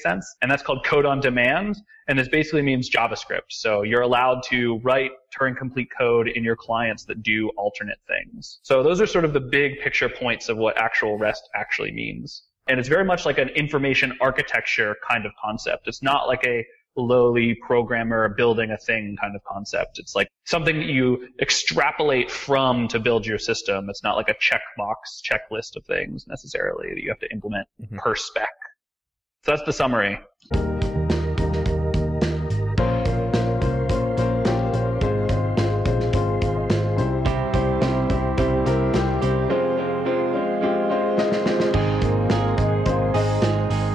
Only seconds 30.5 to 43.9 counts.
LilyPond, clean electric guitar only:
\new Staff \with { instrumentName = "Clean electric guitar" } { \time 4/4 \key aes \major \tempo 4 = 107 r1 | r1 | r1 | <c g c' e' g'>8 <c g c' e' g'>8 <c g c' e' g'>8 <c' e' g'>8 <g c' e' g'>8 <c' e' g'>4 <c' e' g'>8 |
<f, c f aes c' f'>8 <f, c f aes c' f'>8 <f, c f aes c' f'>8 <f aes c' f'>8 <f aes c' f'>8 <f aes c' f'>4 <f aes c' f'>8 | <aes, ees aes c' ees' aes'>4 <aes c' ees' aes'>4. <aes c' ees' aes'>8 <aes c' ees' aes'>8 <aes c' ees' aes'>8 | }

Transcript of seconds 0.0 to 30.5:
sense. And that's called code on demand. And this basically means JavaScript. So you're allowed to write Turing complete code in your clients that do alternate things. So those are sort of the big picture points of what actual REST actually means. And it's very much like an information architecture kind of concept. It's not like a lowly programmer building a thing kind of concept. It's like something that you extrapolate from to build your system. It's not like a checkbox checklist of things necessarily that you have to implement Mhm. per spec. So that's the summary.